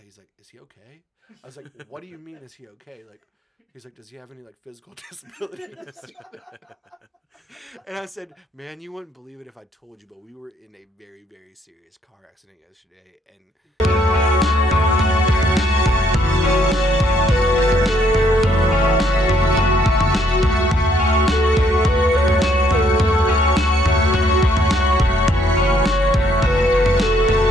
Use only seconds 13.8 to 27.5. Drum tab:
SD |----o-------o---|----o-------o---|----o-------o---|----o-------o---|
FT |o-----o-o--o--o-|o-----o-o--o--o-|o-----o-o--o--o-|o-----o-o--o--o-|
BD |----------o---o-|o-----o-o-------|----------o---o-|o-----o-o-------|

SD |----o-------o---|----o-------o---|
FT |o-----o-o--o--o-|o-----o-o--o--o-|
BD |----------o---o-|o-----o-o-------|